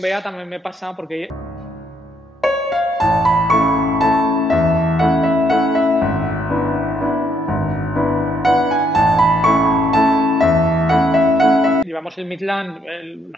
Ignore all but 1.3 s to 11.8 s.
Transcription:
\new Staff \with { instrumentName = "Grand piano" } { \time 3/4 \key des \major \tempo 4 = 120 << { des'''2 des''8 f''8 | \key a \major a''8 b''8 cis'''4 a''4 | e''4 fis''8 e''8 fis''8 e''8~ | e''2.~ |
e''4. r8 fis''8 gis''8 | a''8 b''8 cis'''4 a''4 | e''4 fis''8 e''8 fis''8 e''8 | } \\ { des''2~ des''8 r8 | a,,4 <a cis' e'>4 <a cis' e'>4 | e,4 <a cis' e'>4 <a cis' e'>4 | gis,,4 <b d' e'>4 <b d' e'>4 |
gis,,4 <b d' e'>4 <b d' e'>4 | a,,4 <a cis' e'>4 <a cis' e'>4 | e,4 <a cis' e'>4 <a cis' e'>4 | } >> }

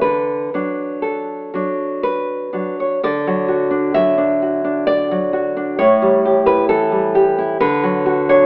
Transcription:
\new Staff \with { instrumentName = "Nylon-string guitar" } { \time 3/4 \key d \major \tempo 4 = 65 << { b'4 a'4 b'8. cis''16 | d''4 e''4 d''4 | cis''8. b'16 a'4 b'8. cis''16 | } \\ { d8 <fis d'>4 <fis d'>4 <fis d'>8 | d16 fis16 fis'16 d'16 fis16 d'16 fis'16 d'8 fis16 fis'16 d'16 | a,16 g16 g'16 e'16 e16 g16 g'16 e'16 d16 fis16 fis'16 d'16 | } >> }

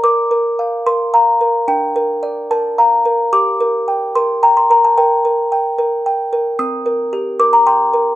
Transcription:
\new Staff \with { instrumentName = "Music box" } { \time 3/4 \key bes \major \tempo 4 = 110 << { d'''4. c'''8 bes''4 | g''4 r8 a''8 bes''4 | d'''4. c'''8 bes''16 c'''16 bes''16 a''16 | g''4 r2 |
ees'''4. d'''16 bes''16 c'''4 | } \\ { bes'8 bes'8 f''8 bes'8 f''8 bes'8 | d'8 bes'8 d''8 bes'8 f''8 bes'8 | g'8 bes'8 g''8 bes'8 g''8 bes'8 | bes'8 bes'8 g''8 bes'8 g''8 bes'8 |
c'8 bes'8 g'8 bes'8 g''8 bes'8 | } >> }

